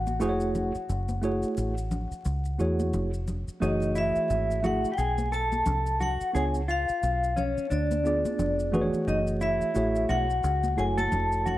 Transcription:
Already playing: A1 F#4 F#5
0.07 high conga, maracas
0.20 F1 A3 E4 F#4 G#4 C5, maracas
0.29 C#5
0.41 maracas
0.55 low conga, maracas
0.75 muted fingered electric bass stroke, maracas
0.89 F#1, maracas
1.09 high conga, maracas
1.22 A3 E4 F#4 G#4 C#5, maracas
1.43 muted fingered electric bass stroke, maracas
1.57 A1, maracas
1.78 maracas
1.91 low conga, maracas
2.11 muted fingered electric bass stroke, maracas
2.25 C#2, maracas
2.45 maracas
2.58 E2 A3 E4 F#4 G#4 C#5, maracas
2.80 high conga, maracas
2.93 F1, low conga, maracas
3.14 maracas
3.28 low conga, maracas
3.48 muted fingered electric bass stroke, maracas
3.60 F#1 E3 A3 D#4 F#4 G#4 C#5 D#5, maracas
3.82 maracas
3.95 E4 E5, maracas
4.16 muted fingered electric bass stroke, maracas
4.30 G#1, maracas
4.51 maracas
4.63 A3 E4 F#4 G#4 E5 F#5, low conga, maracas
4.84 muted fingered electric bass stroke, maracas
4.92 G4 G5
4.98 B1 G#4 G#5, maracas
5.18 high conga, maracas
5.32 A4 A5, maracas
5.52 high conga, maracas
5.66 C2, low conga, maracas
5.86 maracas
6.00 F#4 F#5, low conga, maracas
6.21 muted fingered electric bass stroke, maracas
6.33 C#2 B3 D4 F4 G#4 C#5 G#5, maracas
6.55 maracas
6.68 F4 F5, maracas
6.89 muted fingered electric bass stroke, maracas
7.03 B1, maracas
7.24 maracas
7.36 C#4 C#5, low conga, maracas
7.57 muted fingered electric bass stroke, maracas
7.70 D2 D4 D5, maracas
7.91 high conga, maracas
8.04 B3 D4 F4 G#4 D5, maracas
8.25 muted fingered electric bass stroke, high conga, maracas
8.39 F1, low conga, maracas
8.59 maracas
8.72 E3 A3 F#4 G#4 B4, low conga, maracas
8.81 C#5
8.94 maracas
9.07 F#1 D#4 D#5, maracas
9.27 maracas
9.41 E4 E5, maracas
9.61 muted fingered electric bass stroke, maracas
9.74 A1 A3 E4 F#4 G#4 C#5, maracas
9.96 maracas
10.09 B1 F#4 F#5, low conga, maracas
10.30 maracas
10.44 C#2, maracas
10.64 high conga, maracas
10.76 F#1 A3 E4 F#4 G#4 A4 C#5 G#5, maracas
10.97 A4 A5, high conga, maracas
11.12 F1, low conga, maracas
11.32 maracas
11.46 F#4 F#5, low conga, maracas

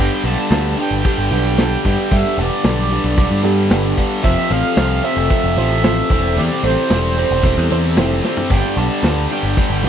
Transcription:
Already playing: G2 D3 G3 B3 D4 G4
0.00 G2 D3 G3 D4 G4 B4 G5
0.23 B1 G2 D3 G3 B3 D4 G4 B4 A5, crash
0.50 D2 G2 D3 G3 B3 D4 G4 B4, snare, crash
0.65 snare
0.71 A5
0.76 G2 D3 G3 B3 D4 G4 B4, crash
0.81 G5
0.91 G1
1.03 G2 D3 G3 B3 D4 G4 A4, kick, crash
1.18 G1
1.30 B1 G2 D3 G3 B3 D4 G4 B4, crash
1.57 G2 D3 G3 B3 D4 G4 A4, snare, crash
1.83 G2 D3 G3 B3 D4 G4 B4, kick, crash
2.10 G2 D3 G3 B3 D4 G4 B4 E5, kick, crash
2.25 snare
2.36 E1 G2 D3 G3 B3 D4 G4 B4 D5, crash
2.63 B1 G2 D3 G3 B3 D4 G4 B4, snare, crash
2.89 G2 D3 G3 B3 D4 G4 B4, crash
3.04 B1
3.16 G2 D3 G3 B3 D4 G4 A4, kick, crash
3.31 G2
3.42 G2 D3 G3 B3 D4 G4 A4, crash
3.68 G1 G2 D3 G3 B3 D4 G4 B4, snare, crash
3.95 G2 D3 G3 B3 D4 G4 B4, kick, crash
4.22 F1 F2 C3 F3 C4 F4 A4 C5 E5, kick, crash
4.37 snare
4.49 A1 F2 C3 F3 C4 F4 A4 C5 F5, crash
4.75 C2 F2 C3 F3 C4 F4 A4 C5, snare, crash
5.02 F2 C3 F3 C4 F4 A4 C5 E5, crash
5.17 F1
5.30 F2 C3 F3 C4 F4 A4 C5, kick, crash
5.44 F1
5.56 A1 F2 C3 F3 C4 F4 A4 C5, crash
5.84 F2 C3 F3 C4 F4 A4 C5, snare, crash
6.10 E1 C3 G3 C4 E4 A4 C5, kick, crash
6.36 E2 C3 E3 G3 C4 E4 A4 D5, crash
6.51 snare
6.62 A1 C3 G3 C4 E4 A4 C5, crash
6.90 E1 C3 E3 G3 C4 E4 A4 C5, snare, crash
7.04 snare
7.16 C3 G3 C4 E4 A4 C5, crash
7.31 E1
7.43 C3 G3 C4 E4 A4 C5, kick, crash
7.58 E2
7.69 E2 C3 G3 C4 E4 A4 C5, crash
7.95 F1 C3 E3 G3 C4 E4 A4 C5, snare, crash
8.23 C3 G3 C4 E4 A4 C5, snare
8.37 floor tom
8.49 G1 G2 D3 G3 B3 D4 G4 B4 G5, kick, splash, crash
8.65 snare
8.76 B1 G2 D3 G3 B3 D4 G4 B4 A5, crash
9.02 D2 G2 D3 G3 B3 D4 G4 B4, snare, crash
9.30 G2 D3 G3 B3 D4 G4 B4 G5, crash
9.43 G1
9.56 G2 D3 G3 B3 D4 G4 B4, kick, crash
9.70 G1
9.82 B1 G2 D3 G3 B3 D4 G4 B4, crash

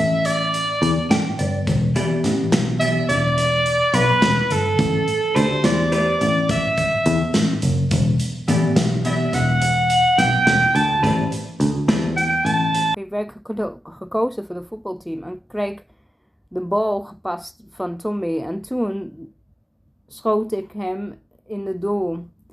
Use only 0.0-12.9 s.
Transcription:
Already playing: A1 E5
0.25 D5, closed hi-hat
0.54 closed hi-hat
0.82 E2, closed hi-hat
1.10 A1 G5, snare, closed hi-hat
1.39 G1 D5, closed hi-hat
1.67 E1, kick, closed hi-hat
1.96 E3 B3 G4 D5, closed hi-hat
2.24 A1, snare, closed hi-hat
2.52 B1, snare, closed hi-hat
2.80 E3 B3 G4 D5 E5, closed hi-hat
3.09 E1 D5, closed hi-hat
3.38 closed hi-hat
3.66 closed hi-hat
3.94 B1 B4, closed hi-hat
4.22 E1, snare, closed hi-hat
4.50 G1 A4, closed hi-hat
4.79 A1, kick, closed hi-hat
5.08 closed hi-hat
5.35 D2 A3 G4 B4 C5 D5, closed hi-hat
5.64 E2 D5, snare, closed hi-hat
5.92 A3 G4 B4 C5 D5, closed hi-hat
6.21 A1, closed hi-hat
6.49 E5, kick, closed hi-hat
6.77 kick, closed hi-hat
7.06 E2, closed hi-hat
7.34 A1, snare, closed hi-hat
7.62 F#1, closed hi-hat
7.91 E1, kick, closed hi-hat
8.20 closed hi-hat
8.48 A1 E3 B3 G4 D5, closed hi-hat
8.76 B1, snare, closed hi-hat
9.05 E3 B3 G4 D5 E5, closed hi-hat
9.33 E1 F#5, snare, closed hi-hat
9.62 closed hi-hat
9.90 closed hi-hat
10.18 B1 G5, snare, closed hi-hat
10.47 E1, snare, closed hi-hat
10.75 D2 A5, closed hi-hat
11.03 A1 A3 G4 B4 C5 D5, kick, closed hi-hat
11.32 closed hi-hat
11.60 D2, closed hi-hat
11.88 E2 A3 G4 B4 C5 D5, snare, closed hi-hat
12.17 G5, closed hi-hat
12.45 A1 A5, closed hi-hat
12.75 closed hi-hat

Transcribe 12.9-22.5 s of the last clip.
Ik werd gekozen voor het voetbalteam en kreeg de bal gepast van Tommy. En toen schoot ik hem in de doel.